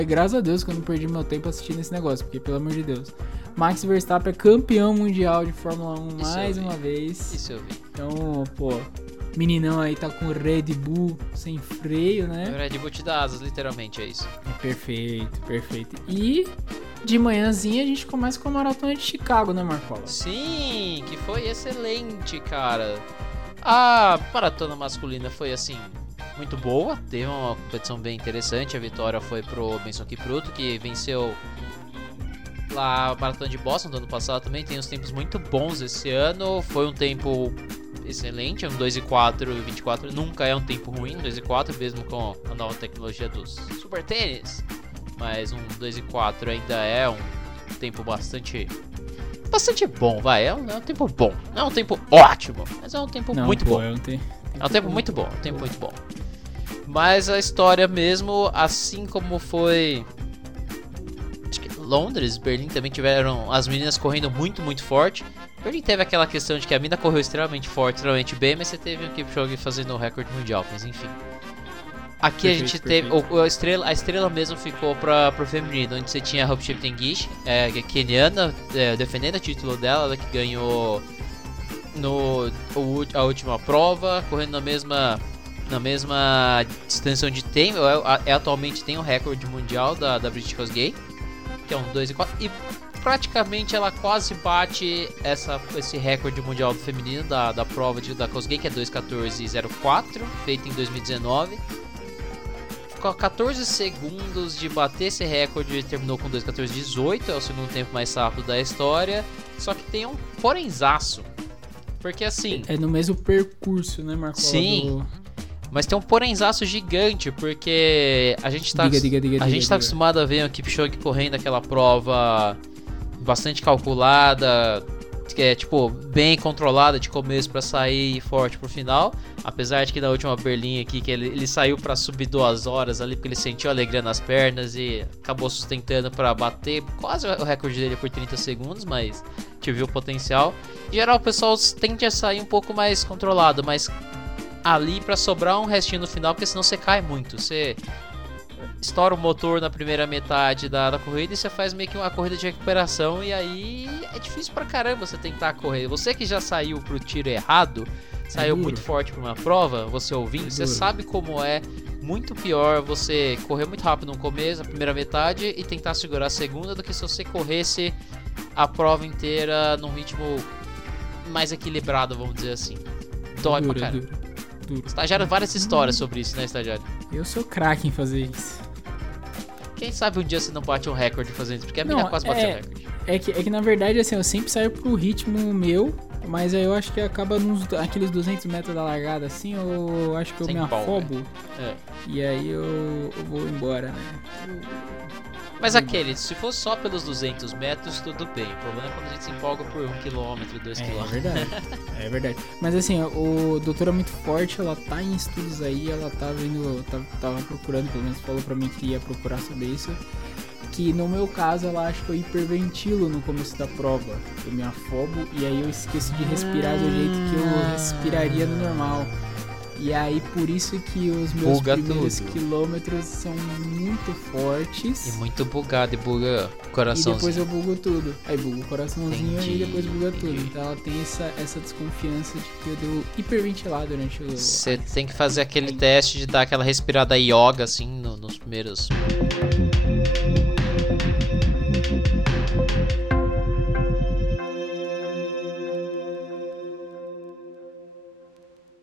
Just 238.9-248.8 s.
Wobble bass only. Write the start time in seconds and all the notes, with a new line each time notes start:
238.90 F1
239.52 F2
239.73 F1
240.57 F1
240.99 F1
241.63 C2
242.05 F1
243.11 F1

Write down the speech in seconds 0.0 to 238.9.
E graças a Deus que eu não perdi meu tempo assistindo esse negócio. Porque, pelo amor de Deus. Max Verstappen é campeão mundial de Fórmula 1 Isso mais uma vez. Isso eu vi. Então, pô. Meninão aí tá com Red Bull sem freio, né? O Red Bull te dá asas, literalmente, é isso. É perfeito, perfeito. E de manhãzinha a gente começa com a maratona de Chicago, né, Marcola? Sim, que foi excelente, cara. A maratona masculina foi assim muito boa, teve uma competição bem interessante. A vitória foi pro Benson Kipruto, que venceu lá a maratona de Boston do ano passado também. Tem uns tempos muito bons esse ano. Foi um tempo excelente, um 2 e 4 e 24 nunca é um tempo ruim, 2 e 4 mesmo com a nova tecnologia dos super tênis. Mas um 2 e 4 ainda é um tempo bastante bastante bom, vai. É um, é um tempo bom. Não é um tempo ótimo, mas é um tempo muito pô, bom. É um, te- É um tempo muito bom, é um tempo muito bom. Mas a história mesmo, assim como foi. Acho que Londres, Berlim também tiveram as meninas correndo muito, muito forte. Berlim teve aquela questão de que a mina correu extremamente forte, extremamente bem, mas você teve o Kipchoge fazendo o recorde mundial, mas enfim. Aqui a Perfeito, gente teve. o- a, estrela, a estrela mesmo ficou pra, pro feminino, onde você tinha a Hope Tengish, é, é keniana, é, defendendo o título dela, ela que ganhou no o a última prova, correndo na mesma na mesma distância onde tem, é, é atualmente tem o recorde mundial da, da British Cosgay, que é um 2 e 4 e praticamente ela quase bate essa, esse recorde mundial do feminino da, da prova de, da Cosgay, que é 2:14:04, feita em 2019. Ficou a 14 segundos de bater esse recorde e terminou com 2:14:18, é o segundo tempo mais rápido da história. Só que tem um porenzaço. Porque assim, É no mesmo percurso, né, Marcola? Sim. do- mas tem um porenzaço gigante, porque a gente tá, Diga, diga, diga, a diga, gente tá diga. acostumado a ver o Kipchoge correndo aquela prova bastante calculada, que é tipo bem controlada de começo pra sair forte pro final. Apesar de que na última Berlim aqui que ele, ele saiu pra subir duas horas ali porque ele sentiu alegria nas pernas e acabou sustentando pra bater quase o recorde dele por 30 segundos, mas te viu o potencial. Em geral o pessoal tende a sair um pouco mais controlado, mas ali pra sobrar um restinho no final, porque senão você cai muito. Você estoura o motor na primeira metade da, da corrida e você faz meio que uma corrida de recuperação e aí é difícil pra caramba você tentar correr. Você que já saiu pro tiro errado, saiu duro. muito forte pra uma prova, você ouvindo, É você duro. sabe como é muito pior você correr muito rápido no começo, a primeira metade, e tentar segurar a segunda, do que se você corresse a prova inteira num ritmo mais equilibrado, vamos dizer assim. Dói Dura, pra caramba. dura, dura. Estagiário, várias histórias sobre isso, né, estagiário? Eu sou craque em fazer isso. Quem sabe um dia você não bate um recorde fazendo isso, porque a Não, mina quase bateu é- o recorde. É que, é que na verdade, assim, eu sempre saio pro ritmo meu, mas aí eu acho que acaba nos aqueles 200 metros da largada, assim, eu acho que eu Sem me empolga. afobo. É. E aí eu, eu vou embora, né? Mas aquele, se fosse só pelos 200 metros, tudo bem. O problema é quando a gente se empolga por 1 km, 2 É, é km. verdade. é verdade. Mas assim, o doutora é muito forte, ela tá em estudos aí, ela tá vendo, tá, tava procurando, pelo menos falou pra mim que ia procurar sobre isso. Que no meu caso ela acha que eu hiperventilo no começo da prova. Eu me afobo e aí eu esqueço de respirar do jeito que eu respiraria no normal. E aí por isso que os meus Buga primeiros tudo. quilômetros são muito fortes. E muito bugado e buga o E coração. depois eu bugo tudo. Aí bugo o coraçãozinho Entendi, e depois buga tudo. entendi. Então ela tem essa, essa desconfiança de que eu devo hiperventilar durante o. Você tem que fazer aquele teste de dar aquela respirada yoga, assim, no- nos primeiros